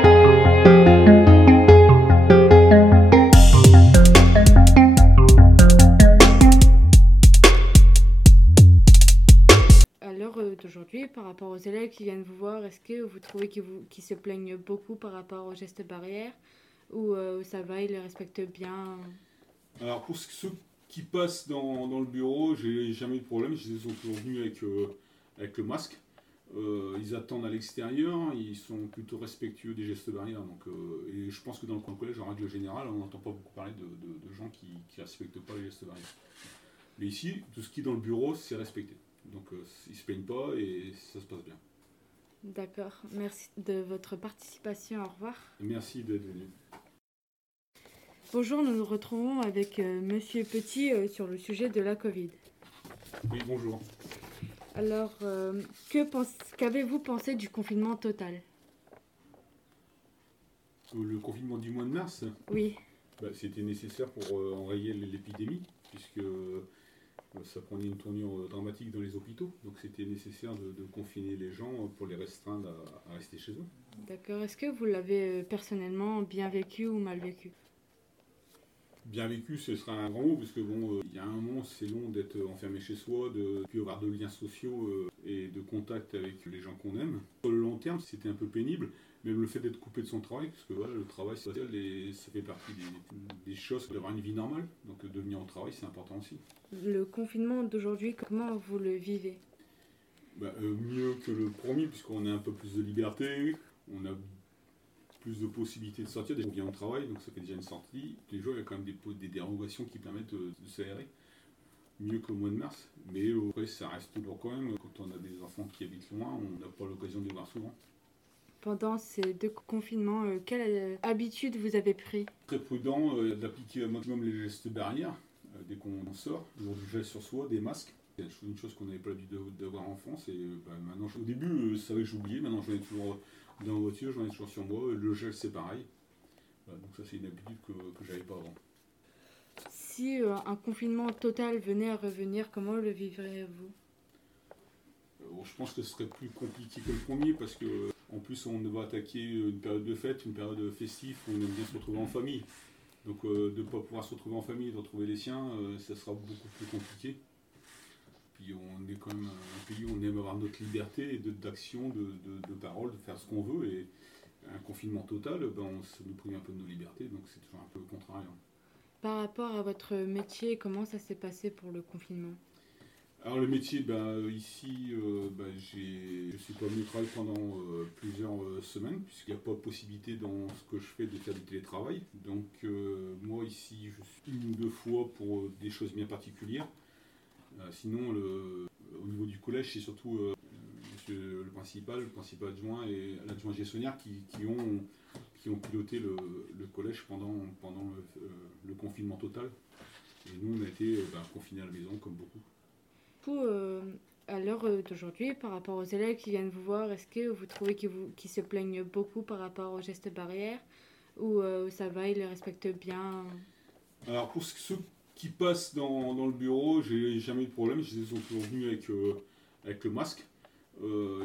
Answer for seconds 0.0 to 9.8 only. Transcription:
<<
  \new Staff \with { instrumentName = "Nylon-string guitar" } { \time 4/4 \key f \minor \tempo 4 = 146 aes'4 r8 g'8 f'4 ees'4 | aes'4 r8 g'8 aes'4. bes'8 | r1 | r1 |
r1 | r1 | }
  \new Staff \with { instrumentName = "French horn section" } { \time 4/4 \key f \minor <f aes c' aes'>1~ | <f aes c' aes'>1 | r1 | r1 |
r1 | r1 | }
  \new Staff \with { instrumentName = "Synth pluck" } { \clef bass \time 4/4 \key f \minor <f, aes c'>8 c8 f,8 f8 f,8 aes8 f,8 c'8 | f,8 c8 f,8 f8 f,8 aes8 f,8 c'8 | f,8 c8 f,8 f8 f,8 aes8 f,8 c'8 | f,8 c8 f,8 f8 f,8 aes8 f,8 c'8 |
r1 | r1 | }
  \new Staff \with { instrumentName = "808-style bass" } { \clef bass \time 4/4 \key f \minor r1 | r1 | f,,8 aes,16 f,8 c16 f,,4 aes,,16 f,,8. r8 | f,,8. aes,,8. f,,8 g,,16 f,,16 f,,4 f,,8 |
f,,8 f,16 f,,8 g,,16 f,,4~ f,,16 f,,4~ f,,16 | f,,8 f,16 f,8 ees,,16 f,,4 f,,8 aes,16 f,,16 f,,8 | }
  \new DrumStaff \with { instrumentName = "Drums" } \drummode { \time 4/4 r4 r4 r4 r4 | r4 r4 r4 r4 | <cymc hh>8. hh16 r8 hh16 hh16 <hh sn>8. hh16 r16 hh8. | hh8. hh16 r8 hh16 hh16 hh8 hh8 sn8 hh16 hh16 |
hh8. hh16 r8 hh16 hh16 <hh sn>8. hh16 r16 hh8. | hh8. hh16 \tuplet 3/2 { r16 r16 r16 hh16 hh16 hh16 } hh8 hh8 sn8 hho16 hh16 | }
>>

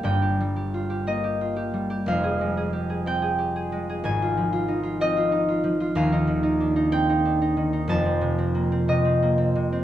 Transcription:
\new Staff \with { instrumentName = "Harp" } { \time 6/8 \key f \dorian \tempo 4. = 62 << { <ees'' f'' g''>4. ees''4. | f''4. g''4. | aes''4. ees''4. | \key c \dorian f''4. g''4. |
a''4. ees''4. | } \\ { <g,, g, g bes g'>16 g'16 g16 g'16 f'16 g'16 bes16 g'16 f'16 g'16 g16 g'16 | <f,, f,>16 aes'16 aes16 aes'16 g'16 aes'16 c'16 aes'16 g'16 aes'16 aes16 aes'16 | <aes,, aes,>16 f'16 f16 f'16 ees'16 f'16 c'16 f'16 ees'16 f'16 f16 f'16 | <ees,, ees,>16 ees'16 ees16 ees'16 d'16 ees'16 c'16 ees'16 d'16 ees'16 ees16 ees'16 |
<f,, f,>16 c'16 c16 c'16 bes16 c'16 c16 c'16 bes16 c'16 c16 c'16 | } >> }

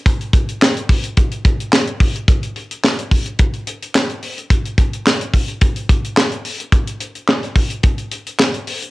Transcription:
\new DrumStaff \with { instrumentName = "Drums" } \drummode { \time 4/4 \tempo 4 = 108 <hh bd>16 hh16 <hh bd>16 hh16 <hc sn>16 hh16 <hho bd>16 hh16 <hh bd>16 hh16 <hh bd>16 hh16 <hc sn>16 hh16 <hho bd>16 hh16 | <hh bd>16 hh16 hh16 hh16 <hc sn>16 hh16 <hho bd>16 hh16 <hh bd>16 hh16 hh16 hh16 <hc sn>16 hh16 hho16 hh16 | <hh bd>16 hh16 <hh bd>16 hh16 <hc sn>16 hh16 <hho bd>16 hh16 <hh bd>16 hh16 <hh bd>16 hh16 <hc sn>16 hh16 hho16 hh16 | <hh bd>16 hh16 hh16 hh16 <hc sn>16 hh16 <hho bd>16 hh16 <hh bd>16 hh16 hh16 hh16 <hc sn>16 hh16 hho16 hh16 | }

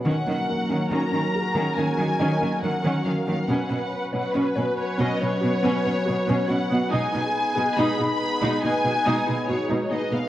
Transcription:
<<
  \new Staff \with { instrumentName = "Violin section" } { \time 4/4 \key ees \minor \tempo 4 = 70 ges''4 bes''4 aes''4 ges''8 f''16 f''16 | fis''4 b'8 cis''16 ees''16 cis''4. fis''8 | aes''4 ces'''4 aes''4 des''8 ees''16 f''16 | }
  \new Staff \with { instrumentName = "Felt piano" } { \time 4/4 \key ees \minor r8 <bes bes'>4 aes'4 ees''4.~ | ees''4. r2 r8 | r2. ges'4 | }
  \new Staff \with { instrumentName = "Analog synth pad" } { \time 4/4 \key ees \minor <ges des' ges' bes'>1 | <fis cis' fis' b'>1 | <ces' ees' ces''>1 | }
  \new Staff \with { instrumentName = "Viola section" } { \time 4/4 \key ees \minor << { bes'1 | b'1 | aes'1 | } \\ { des'16 des'16 r16 des'16 des'16 des'16 r16 des'16 des'16 bes16 des'16 des'16 bes16 des'16 des'16 bes16 | cis'16 cis'16 r16 cis'16 cis'16 cis'16 r16 cis'16 cis'16 b16 cis'16 cis'16 b16 cis'16 cis'16 b16 | ees'16 ees'16 r16 ees'16 ees'16 ees'16 r16 ees'16 ees'16 ces'16 ees'16 ees'16 ces'16 ees'16 ees'16 ces'16 | } >> }
  \new Staff \with { instrumentName = "Synth pluck" } { \time 4/4 \key ees \minor ees16 bes16 r16 des'16 ees16 des'16 r16 ees16 bes16 ges16 ees16 bes16 ges16 ees16 ges16 des'16 | b16 b'16 r16 cis''16 b16 cis''16 r16 b16 b'16 fis'16 b16 b'16 fis'16 b16 fis'16 cis''16 | aes16 ees'16 r16 aes'16 aes16 aes'16 r16 aes16 ees'16 ces'16 aes16 ees'16 ces'16 aes16 ces'16 aes'16 | }
  \new Staff \with { instrumentName = "Cello section" } { \clef bass \time 4/4 \key ees \minor ees16 ees16 r16 ees16 ees16 ees16 r16 ees16 ees16 ees16 ees16 ees16 ees16 ees16 ees16 ees16 | b,16 b,16 r16 b,16 b,16 b,16 r16 b,16 b,16 b,16 b,16 b,16 b,16 b,16 b,16 b,16 | ces16 ces16 r16 ces16 ces16 ces16 r16 ces16 ces16 ces16 ces16 ces16 ces16 ces16 ces16 ces16 | }
>>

